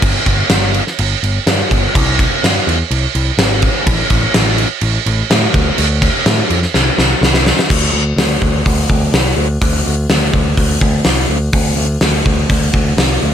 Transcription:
0.02 G1, kick, crash
0.26 G1, kick, crash
0.50 G1, snare, crash
0.74 crash
0.87 snare
0.99 G1, crash
1.23 G1, crash
1.47 G2, snare, crash
1.71 G1, kick, crash
1.95 C2, kick, crash
2.19 kick, crash
2.44 G2, snare, crash
2.67 E2, crash
2.91 C2, crash
3.15 C2, crash
3.38 G#1, snare, crash
3.62 kick, crash
3.86 A1, kick, crash
4.10 A1, kick, crash
4.34 A1, snare, crash
4.58 crash
4.81 A1, crash
5.06 A1, crash
5.30 A2, snare, crash
5.54 D2, kick, crash
5.78 D2, crash
6.02 kick, crash
6.26 A2, snare, crash
6.50 F2, crash
6.63 snare
6.74 C2, snare
6.98 C2, snare
7.21 C2, snare
7.34 snare
7.46 snare
7.59 snare
7.70 D2, kick, crash
7.92 D2
8.16 D2, snare, open hi-hat
8.42 D2, kick
8.66 D2, kick, open hi-hat
8.90 D2, kick
9.12 C2, snare, open hi-hat
9.37 D2
9.61 D2, kick, open hi-hat
9.86 D2
10.09 D2, snare, open hi-hat
10.33 D2, kick
10.57 D2, kick, open hi-hat
10.81 D2, kick
11.05 C2, snare, open hi-hat
11.28 D2
11.53 D2, kick, open hi-hat
11.76 D2
12.01 D2, snare, open hi-hat
12.26 D2, kick
12.49 D2, kick, open hi-hat
12.73 D2, kick
12.97 C2, snare, open hi-hat
13.22 D2

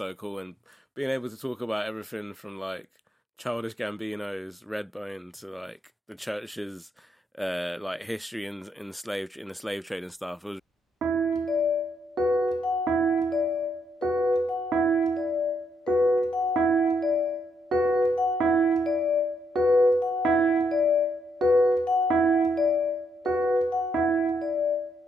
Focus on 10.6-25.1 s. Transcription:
11.01 E4
11.48 D5
12.17 F#4 B4
12.63 F#5
12.87 E4
13.32 D5
14.01 F#4 B4
14.49 F#5
14.72 E4
15.17 D5
15.86 F#4 B4
16.33 F#5
16.56 E4
17.02 D5
17.71 F#4 B4
18.18 F#5
18.40 E4
18.86 D5
19.56 F#4 B4
20.02 F#5
20.25 E4
20.71 D5
21.41 F#4 B4
21.87 F#5
22.10 E4
22.57 D5
23.25 F#4 B4
23.72 F#5
23.94 E4
24.42 D5

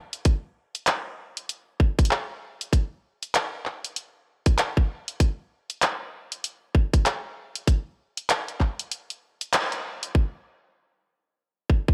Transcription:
0.13 closed hi-hat
0.25 kick, closed hi-hat
0.75 closed hi-hat
0.87 clap, closed hi-hat
1.37 closed hi-hat
1.49 closed hi-hat
1.80 kick
1.99 kick, closed hi-hat
2.05 closed hi-hat
2.11 clap
2.61 closed hi-hat
2.73 kick, closed hi-hat
3.23 closed hi-hat
3.35 clap, closed hi-hat
3.66 clap
3.84 closed hi-hat
3.96 closed hi-hat
4.46 kick, closed hi-hat
4.58 clap, closed hi-hat
4.77 kick
5.08 closed hi-hat
5.20 kick, closed hi-hat
5.70 closed hi-hat
5.82 clap, closed hi-hat
6.32 closed hi-hat
6.44 closed hi-hat
6.75 kick
6.93 kick, closed hi-hat
7.06 clap, closed hi-hat
7.55 closed hi-hat
7.67 kick, closed hi-hat
8.17 closed hi-hat
8.30 clap, closed hi-hat
8.48 closed hi-hat
8.60 kick, clap
8.79 closed hi-hat
8.91 closed hi-hat
9.10 closed hi-hat
9.41 closed hi-hat
9.53 clap, closed hi-hat
9.72 closed hi-hat
10.03 closed hi-hat
10.15 kick
11.70 kick
11.88 kick

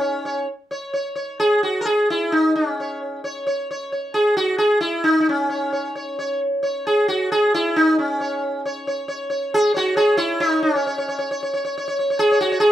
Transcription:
Already playing: C#4
0.00 C#5
0.25 C#5
0.71 C#5
0.93 C#5
1.16 C#5
1.40 G#4
1.63 F#4
1.81 A#4
1.85 G#4
2.10 E4
2.32 D#4
2.56 C#4
2.80 C#5
3.24 C#5
3.47 C#5
3.71 C#5
3.92 C#5
4.14 G#4
4.37 F#4
4.58 G#4
4.81 E4
5.04 D#4
5.20 D#4
5.29 C#4
5.49 C#5
5.73 C#5
5.95 C#5
6.19 C#5
6.63 C#5
6.87 G#4
7.08 F#4
7.32 G#4
7.54 E4
7.76 D#4
7.99 C#4
8.20 C#5
8.65 C#5
8.87 C#5
9.08 C#5
9.30 C#5
9.54 G#4
9.74 F#4 C#5
9.96 G#4 C#5
10.17 E4 C#5
10.40 D#4 C#5
10.63 C#4
10.75 C#5
10.87 C#5
10.98 C#5
11.08 C#5
11.19 C#5
11.31 C#5
11.43 C#5
11.54 C#5
11.65 C#5
11.78 C#5
11.88 C#5
11.99 C#5
12.10 C#5
12.19 G#4
12.32 C#5
12.41 F#4
12.52 C#5
12.60 G#4

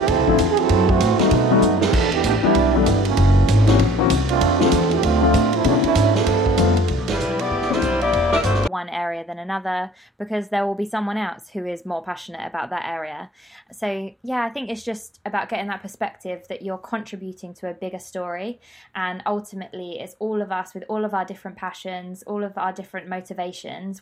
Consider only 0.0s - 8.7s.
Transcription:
0.08 D2 F3 C4 E4 A4, kick, ride
0.18 C2
0.27 A1 D3 F3 A3 C4 E4, kick
0.38 E2, kick, hi-hat pedal, ride
0.50 G#4
0.57 F#3 C4 E4 A4, ride
0.69 F#2, kick, ride
0.89 E3 A3 C4 F#4, kick
1.00 A2, kick, hi-hat pedal, ride
1.19 D#3 F#3 G3 A3 B3 D#4 F#4, muted upright bass stroke, snare, ride
1.31 B2, kick, ride
1.50 D#3 G3 A3 B3 F#4
1.61 F#2, hi-hat pedal
1.77 E4
1.81 D#3 A3 B3 G4, snare
1.93 E2 F3 B3 D4 A4, kick, crash
2.12 E3 B3 D4 G4, ride
2.24 A1 E3 B3 D4 G4, kick, hi-hat pedal, ride
2.43 E3 G3 B3 D4 E4 G4, muted upright bass stroke
2.55 B1, kick, ride
2.74 D3 E3 G3 B3 D4 A4
2.86 G1, kick, hi-hat pedal, ride
3.05 E3 F#3 A#3 C#4, ride
3.17 F#1, kick, ride
3.48 G#1, kick, hi-hat pedal, ride
3.67 E3 A#3 C4 C#4 F#4, snare, ride
3.79 A#1, kick, ride
3.98 E3 A#3 C4 C#4 F#4
4.10 C2, kick, hi-hat pedal, ride
4.29 A3 C4 D4 F4, ride
4.41 F2, kick, ride
4.59 D3 F3 A3 C4 D4 F4 A4, snare
4.72 E2, kick, hi-hat pedal, ride
4.91 E3 A3 C4 G4, ride
5.02 D2 A3 C4 D4 F4, kick, ride
5.21 D3 F3 A3 C4 F4
5.34 A2, kick, hi-hat pedal, ride
5.53 F3 A3 C4 E4, ride
5.64 B2 C#3 D3 F#3 A3 B3 C#4 D4 E4, kick, ride
5.83 A3 C#4 D4 E4, muted upright bass stroke, ride
5.95 G#2, kick, hi-hat pedal, ride
6.15 F3 B3 D4 A4, snare
6.26 G2, kick, ride
6.46 kick
6.57 F2 D3 G3 A3 B3 F4, kick, hi-hat pedal, ride
6.77 ride
6.88 C2, kick, ride
6.98 B1
7.08 G1 G3 D4 E4 B4, snare, ride
7.19 B1, hi-hat pedal
7.39 B3 E4 G4 D5, ride
7.51 G1, kick
7.62 snare
7.70 D3 G3 B3 C4 D4 E4 C5, snare
7.82 B1, kick, hi-hat pedal, ride
8.01 A#3 E4 G4 D5, ride
8.13 E1, kick, ride
8.32 D4 G4 A#4 E5, snare
8.44 G1 A3 D4 F#4 C5, kick, hi-hat pedal, ride
8.55 snare
8.63 D4, ride

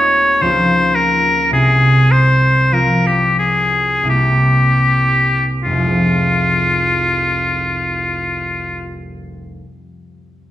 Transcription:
Already playing: D#1 D#2 A3 C4 F4 C#5
0.40 C#2 C#3 F3 C5
0.45 A#3 F4
0.95 A#4
1.51 C2 C3 G#4
2.11 C5
2.72 F3 C4 F4 A#4
3.07 G4
3.39 G#4
4.03 C2 C3 G3 E4
4.09 A#3 G4
5.63 F1 F4
5.71 C2
5.77 F3
5.84 G#3
5.90 C4
5.97 F4

